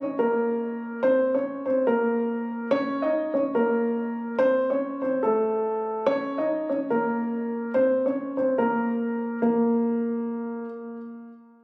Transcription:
0.00 C#4 C#5
0.19 A#3 A#4
1.03 C4 C5
1.34 C#4 C#5
1.66 C4 C5
1.87 A#3 A#4
2.71 C#4 C#5
3.02 D#4 D#5
3.34 C#4 C#5
3.55 A#3 A#4
4.39 C4 C5
4.70 C#4 C#5
5.02 C4 C5
5.23 A3 A4
6.06 C#4 C#5
6.38 D#4 D#5
6.69 C#4 C#5
6.90 A#3 A#4
7.74 C4 C5
8.06 C#4 C#5
8.37 C4 C5
8.58 A#3 A#4
9.42 A#3

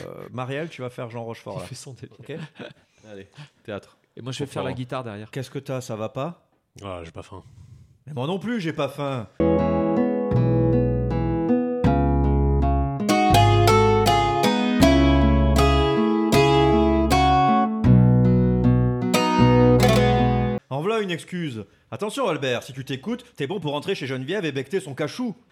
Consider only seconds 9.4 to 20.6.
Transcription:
Already playing: E2 E3 G#3 B3 C#4
9.59 E3
9.96 B3
10.31 B1
10.36 E3
10.73 B3
11.10 E3
11.49 B3
11.84 C#2 C#3
12.24 G#3
12.62 C#3
13.00 G#3
13.09 D#4 F#4
13.30 G#1 C#3
13.34 F4 G#4
13.67 G#3 F#4 A4
14.06 C#3 F4 G#4
14.43 G#3 B3 D#4
14.80 C#2 C#3 C#4 E4
15.21 A3
15.56 C#3 E4 G#4
15.97 A3
16.32 C#2 C#3 E4 G#4
16.72 A3
17.11 C#3 C#4 F#4
17.48 A3
17.84 B1 B2
18.25 F#3
18.64 B2
19.02 F#3
19.14 B3 D#4
19.39 B1 B2
19.79 F#3 G#3
19.83 F#3 B3
19.88 A3
19.93 G#3 B3
20.19 B2

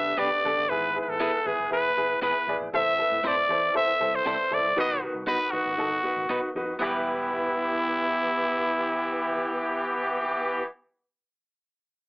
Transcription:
Already playing: B1 D3 B3 D4 G4 B4 E5
0.17 B1 B3 D4 G4 B4 D5
0.45 A#1 D4 G4 A4
0.58 A1
0.68 G#1 G#2 E3 E4 G#4 B4
0.94 E4 G#4 B4
1.01 B4
1.08 A1 A4
1.20 B3 E4 G#4 B4
1.45 G#1 E4 G#4 B4
1.58 F#1
1.70 E1 E4 G#4 B4
1.97 F#1 E4 G#4 B4
2.22 G#1 B3 E4 G#4 B4
2.47 B1 E4 G#4 D5
2.60 A#1
2.72 A1 A2 C4 E4 A4 C5 E5
2.99 E4 A4 B4
3.11 A2
3.23 A2 C4 E4 A4 C5 D5
3.49 E2 E4 A4 C5
3.74 E4 A4 C5 E5
3.88 muted fingered electric bass stroke
4.00 C2 E4 A4 C5
4.16 C5
4.25 C2 C4 E4 A4 C5 D5
4.51 C#2 E4 A4 C5 D5
4.64 C2
4.75 B1 B2 D#3 B3 D#4 F#4 B4
4.80 D#5
5.02 D#4 F#4 B4
5.15 C2
5.27 B3 D#4 F#4 B4
5.51 B1 D#4 F#4 B4
5.66 A1
5.78 G1 D#4 F#4 A4
6.04 D#4 F#4 B4, muted fingered electric bass stroke
6.17 A1
6.29 B1 B3 D#4 F#4 B4
6.55 F2 D#4 F#4 B4
6.79 E1 E2 E3 G3 B3 E4 G4
6.83 G4 B4

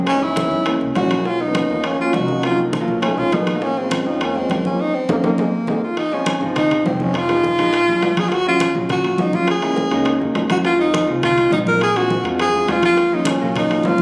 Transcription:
Already playing: C#2
0.07 G#3 C#4, high bongo, high conga, high timbale
0.14 G#3 B3 D#4 E4
0.22 C#4 E4, high bongo, high conga
0.36 high bongo, high conga, high timbale, low timbale
0.44 G#3 B3 D#4 E4
0.51 F#2, high conga
0.66 G#3 A#3 C#4 E4, high bongo, high conga, high timbale
0.80 C2, high bongo, high conga
0.95 B1 G#3 A#3 C#4 E4 F#4, high bongo, low bongo, high conga, high timbale, low timbale
1.11 high bongo, high conga, high timbale
1.18 G#3 A#3 C#4 E4
1.25 C#4 F4, high bongo, high conga
1.40 B3 D#4, high bongo, high conga
1.47 F3 A#3 C#4 D#4
1.55 high bongo, high conga, high timbale, low timbale
1.69 D#2 F3 A#3 C#4 D#4, high conga
1.84 A#3 C#4, high bongo, high conga, high timbale
1.99 F3 A#3 C#4 F4 F#4, high bongo, high conga
2.13 C2 D#4 F#4, high bongo, low bongo, high conga, high timbale, low timbale
2.28 F3 A#3 C#4 D#4, high bongo, high conga
2.43 C4 F4, high bongo, high conga, high timbale
2.51 F#3 A#3 D4 D#4
2.58 high bongo, high conga
2.73 high bongo, high conga, high timbale, low timbale
2.81 F#3 A#3 D4 F4
2.88 B1, high conga
3.02 F#3 A3 C#4 D#4 F4, high bongo, high conga, high timbale
3.17 B1 C#4 F4, high bongo, high conga
3.32 A#1 F#3 A3 B3 D#4 G#4, high bongo, low bongo, high conga, high timbale, low timbale
3.47 high bongo, high conga, high timbale
3.54 F#3 A3 D#4 F4
3.62 A#3 C#4, high bongo, high conga
3.77 G#3 C4, high bongo, high conga
3.84 G#3 C4 C#4 F4
3.91 high bongo, high conga, high timbale, low timbale
4.05 F2 G#3 C4 C#4 D#4 F4, high conga
4.21 A#3 C#4, high bongo, high conga, high timbale
4.35 G#3 C4 C#4 F4, high bongo, high conga
4.50 D#2 G#3 C4, high bongo, low bongo, high conga, high timbale, low timbale
4.65 G#3 A#3 C4 C#4 F4, high bongo, high conga
4.80 D#4
4.94 C4
5.09 D#2 A#3 C#4 D#4, high bongo, high conga, high timbale
5.22 D#2 A#3 C#4 D#4, high bongo, high conga, high timbale
5.38 G#1 G#3 C4 D#4, high bongo, high conga, high timbale
5.67 G#1 G#3 C4 D#4, high bongo, high conga, high timbale
5.83 F4
5.97 D#4, high bongo, high conga, high timbale
6.12 F3 G#3 C4 C#4 D#4, high bongo, high conga
6.26 high bongo, high conga, high timbale, low timbale
6.41 G#1 F3 G#3 C4 D#4, high bongo
6.56 D#4, high bongo, high conga, low conga, high timbale
6.71 F3 G#3 C4 D#4, high conga, low conga, high timbale
6.85 F1 C4, high bongo, low bongo, high conga, low timbale
7.00 F3 G#3 C4 C#4 D#4, high bongo, high conga
7.14 F4, high bongo, high conga, high timbale
7.29 F3 G#3 B3 D#4, high bongo, high conga, high timbale
7.44 high bongo, high conga, low timbale
7.58 A#1 F3 G#3 B3 D#4, high bongo, high conga, high timbale
7.73 high bongo, high conga, high timbale
7.87 D2 F#3 G#3 D4 F4, high conga
8.02 D#2, high bongo, low bongo, high conga, high timbale, low timbale
8.17 F#3 G#3 D4 F4 G#4, high bongo, high conga, high timbale
8.28 F4, high bongo, high conga, high timbale
8.33 F#4
8.46 F#3 G#3 C#4 F4, high bongo, high conga
8.60 high bongo, high conga, high timbale, low timbale
8.75 A#1 F#3 G#3 C#4 F4, high bongo
8.89 F#4, high bongo, high conga, low conga, high timbale
9.04 F#3 G#3 C#4 F4, high conga, high timbale
9.18 F#1 D#4, high bongo, low bongo, high conga, low timbale
9.33 F#3 G#3 C#4 F4, high bongo, high conga
9.47 G#4, high bongo, high conga, high timbale
9.62 G#3 A#3 C#4 E4, high bongo, high conga, high timbale
9.76 high bongo, high conga, low timbale
9.90 C#2 G#3 A#3 C#4 D#4, high bongo, high conga, high timbale
10.05 high bongo, high conga, high timbale
10.20 D#2 G#3 A#3 C#4 D#4, high conga
10.35 F2, high bongo, low bongo, high conga, high timbale, low timbale
10.50 G#3 A#3 C#4 E4 F#4, high bongo, high conga, high timbale
10.65 F4, high bongo, high conga, high timbale
10.78 G#3 C4 D#4 F4, high bongo, high conga
10.94 high bongo, high conga, high timbale, low timbale
11.07 C2 G#3 C4 D#4 F4, high bongo
11.23 F4, high bongo, high conga, low conga, high timbale
11.37 G#3 C4 D#4 F4, high conga, high timbale
11.51 A#1 D#4, high bongo, low bongo, high conga, low timbale
11.66 G#3 C4 D#4 F4 A#4, high bongo, high conga
11.81 G#4, high bongo, high conga, high timbale
11.95 G#3 C4 D4 F4 F#4, high bongo, high conga, high timbale
12.10 high bongo, high conga, low timbale
12.24 F2 G#3 C4 D4 F4, high bongo, high conga, high timbale
12.39 G#4, high bongo, high conga, high timbale
12.53 F2 G#3 C4 D4 F4, high conga
12.68 D#2 F4, high bongo, low bongo, high conga, high timbale, low timbale
12.82 G#3 C4 D4 F4, high bongo, high conga, high timbale
12.97 high bongo, high conga, high timbale
13.12 F#3 A#3 C#4 D#4 F4, high bongo, high conga
13.25 C#4, high bongo, high conga, high timbale, low timbale
13.40 A#1 F#3 A#3 C#4 F4, high bongo
13.55 D#4, high bongo, high conga, low conga, high timbale
13.69 F#3 A#3 C#4 F4, high conga, high timbale
13.83 G#1 F4, high bongo, low bongo, high conga, low timbale
13.98 high conga

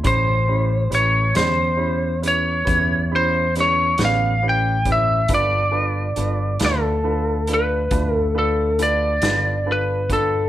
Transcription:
0.03 A1 C#4 E4 G4 C5 B5, kick, closed hi-hat
0.48 C#4 E4 G4 B5
0.90 A1 C#4 E4 G4 B4, closed hi-hat
0.95 C#5
1.34 E2 C#4 E4 G4 C5 B5, snare, closed hi-hat
1.77 C#4 E4 G4 B5
2.22 C#4 E4 G4 B4, closed hi-hat
2.28 C#5
2.65 E2 C#4 E4 G4 B4, kick, closed hi-hat
3.11 C#4 E4 G4 B5
3.16 C5
3.55 C#4 E4 G4 B4, snare, closed hi-hat
3.60 C#5
3.98 A1 B3 C#4 G4 B4, snare, closed hi-hat
4.05 F5
4.42 C#4 E4 G4 B4
4.49 G5
4.85 C#4 E4 G4 B4, kick, closed hi-hat
4.92 E5
5.28 G1 D4 F4 A4 B4, kick, closed hi-hat
5.34 D5
5.71 D4 F4 A4 B4
6.16 G1 D4 F4 A4 B4, closed hi-hat
6.59 D2 D4 F4 A4 B4, snare, closed hi-hat
6.66 A4
7.03 D4 F4 A4 B4
7.47 D4 F4 A4 B4, closed hi-hat
7.54 B4
7.91 D2 D4 F4 A4 B4, kick, closed hi-hat
8.16 A4
8.35 D4 F4 A4 B4
8.79 D4 F4 A4 B4 D5, closed hi-hat
9.22 G1 D4 F4 A4 B4, snare, closed hi-hat
9.66 D4 F4 A4 B4
9.72 B4
10.10 D4 F4 A4 B4, kick, closed hi-hat

